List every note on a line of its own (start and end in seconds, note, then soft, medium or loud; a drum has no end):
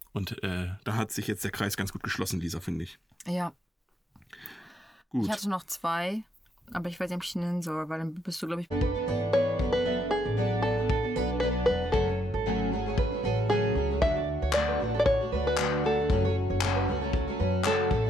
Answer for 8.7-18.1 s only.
8.70 8.92 F#1 medium
8.70 8.95 B3 soft
8.70 8.95 D4 medium
8.70 8.93 A4 medium
8.81 9.08 B4 medium
8.81 kick medium
8.94 9.06 B3 soft
8.94 9.07 D4 soft
8.94 9.07 A4 medium
9.06 9.59 G#1 medium
9.06 9.31 E3 medium
9.06 9.32 B3 medium
9.06 9.32 D4 medium
9.06 9.33 A4 medium
9.06 9.21 C#5 medium
9.33 9.58 E3 medium
9.33 9.58 B3 medium
9.33 9.59 D4 medium
9.33 9.59 A4 medium
9.33 9.72 B4 medium
9.33 9.72 C#5 loud
9.59 10.22 F#1 medium
9.59 9.73 F#3 soft
9.59 9.74 B3 medium
9.59 9.73 D4 medium
9.59 9.72 A4 medium
9.59 kick medium
9.73 9.84 B3 soft
9.73 9.84 D4 soft
9.73 9.85 A4 soft
9.73 10.08 B4 medium
9.85 9.99 F#3 medium
9.85 10.00 B3 medium
9.85 9.99 D4 medium
9.85 9.97 A4 medium
9.85 10.10 E5 medium
9.99 10.36 B3 soft
9.99 10.37 D4 soft
9.99 10.37 A4 soft
10.11 10.62 G#4 medium
10.25 11.00 A1 medium
10.25 10.61 D5 medium
10.37 10.62 F#3 medium
10.37 10.62 B3 medium
10.37 10.63 D4 medium
10.37 10.64 A4 medium
10.62 10.78 F#3 soft
10.62 10.78 B3 medium
10.62 10.78 D4 medium
10.62 11.40 A4 medium
10.62 10.76 A4 medium
10.77 11.04 B3 soft
10.77 11.03 D4 soft
10.77 11.02 A4 soft
10.89 11.16 A4 medium
10.89 kick medium
11.03 11.15 B3 soft
11.03 11.16 D4 soft
11.03 11.15 A4 soft
11.16 11.64 B1 medium
11.16 11.41 F#3 medium
11.16 11.41 B3 medium
11.16 11.41 D4 medium
11.16 11.42 A4 medium
11.16 11.29 B4 medium
11.40 11.66 F#3 medium
11.40 11.67 B3 medium
11.40 11.68 D4 medium
11.40 11.68 A4 medium
11.40 11.47 B4 medium
11.66 11.93 E1 medium
11.66 11.82 F#3 medium
11.66 11.82 B3 medium
11.66 11.82 D4 medium
11.66 11.81 A4 medium
11.66 11.91 B4 medium
11.82 11.94 B3 soft
11.82 11.94 D4 soft
11.82 11.94 A4 soft
11.92 12.31 F#1 medium
11.92 12.08 F#2 medium
11.92 12.08 C#3 medium
11.92 12.08 F#3 medium
11.92 12.08 A3 medium
11.92 12.07 C#4 medium
11.92 12.08 G#4 medium
11.92 13.45 A4 medium
11.92 12.18 C#5 medium
11.92 kick loud
12.09 12.45 F#3 soft
12.09 12.46 A3 soft
12.09 12.46 C#4 soft
12.34 13.08 G#1 medium
12.34 12.69 A4 medium
12.46 12.72 F#2 medium
12.46 12.72 C#3 medium
12.46 12.70 F#3 medium
12.46 12.71 A3 medium
12.46 12.72 C#4 medium
12.46 12.72 G#4 medium
12.72 12.86 F#3 medium
12.72 12.86 A3 medium
12.72 12.86 C#4 medium
12.72 12.85 G#4 medium
12.86 13.13 F#3 soft
12.86 13.12 A3 medium
12.86 13.11 C#4 medium
12.86 13.10 G#4 medium
12.98 13.25 B4 medium
12.98 kick loud
13.12 13.22 F#3 soft
13.12 13.22 A3 soft
13.12 13.23 C#4 soft
13.12 13.24 G#4 soft
13.23 13.72 A1 medium
13.23 13.48 F#3 medium
13.23 13.49 A3 medium
13.23 13.49 C#4 medium
13.23 13.49 G#4 medium
13.23 13.38 A4 medium
13.49 13.75 F#2 medium
13.49 13.76 C#3 medium
13.49 13.74 F#3 medium
13.49 13.75 A3 medium
13.49 13.75 C#4 medium
13.49 14.01 G#4 medium
13.49 13.76 G#4 medium
13.49 13.88 G#4 medium
13.75 13.99 C#2 medium
13.75 13.90 F#3 medium
13.75 13.90 A3 medium
13.75 13.90 C#4 medium
13.75 13.89 G#4 medium
13.90 14.01 F#3 soft
13.90 14.01 A3 soft
13.90 14.02 C#4 soft
13.90 14.02 G#4 soft
14.01 14.39 D2 medium
14.01 14.16 D3 medium
14.01 14.16 F#3 medium
14.01 14.16 A3 medium
14.01 14.15 D4 medium
14.01 14.14 F#4 medium
14.01 14.54 E5 loud
14.01 kick loud
14.16 14.53 A3 soft
14.16 14.53 D4 soft
14.16 14.53 F#4 soft
14.16 14.27 D5 medium
14.42 14.77 D2 medium
14.42 14.53 C#5 medium
14.53 14.79 D3 medium
14.53 14.79 F#3 medium
14.53 14.79 A3 medium
14.53 14.80 D4 medium
14.53 14.80 F#4 medium
14.53 14.98 D5 medium
14.53 clap loud
14.68 14.79 B4 medium
14.80 15.17 A1 medium
14.80 14.94 F#3 medium
14.80 14.94 A3 medium
14.80 14.94 D4 medium
14.80 14.93 F#4 medium
14.94 15.21 A3 soft
14.94 15.21 D4 soft
14.94 15.19 F#4 medium
14.94 15.05 A4 medium
14.99 15.05 D5 medium
15.06 15.47 C#5 medium
15.06 kick loud
15.21 15.31 A3 soft
15.21 15.32 D4 soft
15.21 15.32 F#4 soft
15.32 16.06 D2 medium
15.32 15.57 F#3 soft
15.32 15.57 A3 medium
15.32 15.58 D4 medium
15.32 15.58 F#4 medium
15.32 15.57 B4 medium
15.47 15.85 B4 medium
15.58 15.84 D3 medium
15.58 15.83 F#3 medium
15.58 15.83 A3 medium
15.58 15.84 D4 medium
15.58 15.84 F#4 medium
15.58 clap loud
15.84 15.98 F#3 medium
15.84 15.98 A3 medium
15.84 15.98 D4 medium
15.84 15.97 F#4 medium
15.84 16.33 A4 medium
15.98 16.09 A3 soft
15.98 16.10 D4 soft
15.98 16.10 F#4 soft
16.10 16.47 F#1 medium
16.10 16.24 F#2 medium
16.10 16.24 C#3 medium
16.10 16.24 F#3 medium
16.10 16.24 A3 medium
16.10 16.24 C#4 medium
16.10 16.23 F#4 medium
16.10 kick loud
16.24 16.61 F#3 soft
16.24 16.61 A3 soft
16.24 16.62 C#4 soft
16.24 16.62 F#4 soft
16.24 16.35 C#5 medium
16.50 16.84 F#1 medium
16.50 16.61 C#5 medium
16.61 16.87 F#2 medium
16.61 16.88 C#3 medium
16.61 16.86 F#3 medium
16.61 16.87 A3 medium
16.61 16.88 C#4 medium
16.61 16.88 F#4 medium
16.61 clap loud
16.76 16.87 B4 medium
16.88 17.25 C#2 medium
16.88 17.02 F#3 medium
16.88 17.02 A3 medium
16.88 17.01 C#4 medium
16.88 17.00 F#4 medium
17.01 17.28 F#3 soft
17.01 17.27 A3 medium
17.01 17.27 C#4 medium
17.01 17.26 F#4 medium
17.01 17.12 A4 medium
17.13 17.38 A4 medium
17.13 kick loud
17.27 17.37 F#3 soft
17.27 17.39 A3 soft
17.27 17.39 C#4 medium
17.27 17.39 F#4 soft
17.39 17.87 F#2 medium
17.39 17.64 F#3 medium
17.39 17.64 A3 medium
17.39 17.65 C#4 medium
17.39 17.65 F#4 medium
17.39 17.53 B4 medium
17.64 17.91 F#2 medium
17.64 17.91 C#3 medium
17.64 17.90 F#3 medium
17.64 17.89 A3 medium
17.64 17.90 C#4 medium
17.64 17.92 F#4 medium
17.64 18.08 A4 medium
17.64 17.79 C#5 medium
17.64 clap loud
17.91 18.10 A1 medium
17.91 18.05 A3 medium
17.91 18.05 C#4 medium
17.91 18.04 E4 medium
17.91 18.04 A4 medium
17.91 kick loud
18.05 18.10 A3 soft
18.05 18.10 C#4 soft
18.05 18.10 E4 soft
18.05 18.10 A4 medium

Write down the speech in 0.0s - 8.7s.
Und äh, da hat sich jetzt der Kreis ganz gut geschlossen, Lisa, finde ich. Ja. Gut. Ich hatte noch zwei, aber ich weiß nicht, ob ich die nennen soll, weil dann bist du, glaube ich,